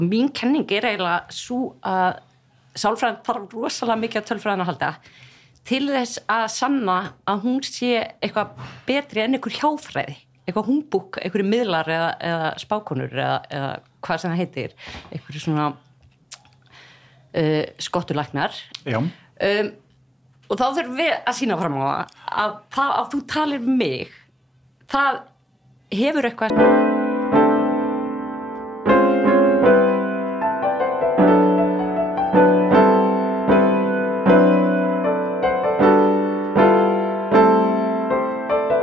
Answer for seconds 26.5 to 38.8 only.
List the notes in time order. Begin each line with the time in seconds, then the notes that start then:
26.56 A3 B3 D4 G4 B4
26.64 C4
27.32 A3 C4 D4 G4 A4
28.86 G#3 C4 C#4 F4 C5
29.24 G#3 C4 C#4 F4 C#5
29.62 G3 B3 C4 E4 B4
30.41 E5 A5
30.62 D5 G5
30.80 C5 F#5
31.01 B4 E5
31.18 F#3 B3 D4 E4 G4
31.28 A4
31.58 E5
31.79 F#5
31.96 E5
32.17 G5
32.33 F#3 B3 D4 E4 B4 A5
32.71 G3 B3 C4 E4 A4
33.48 G3 B3 C4 E4 B4
34.26 F#3 C4 D4 E4 B4
35.04 A4 D5
35.43 C5 F#5
35.63 A4 D5
35.79 G3 B3 D4 F#4 A4
36.56 G3 B3 E4 F4 A4
37.31 G3 A3 C4 E4 A4
38.10 G4 C5
38.50 A4 D5
38.70 B4 E5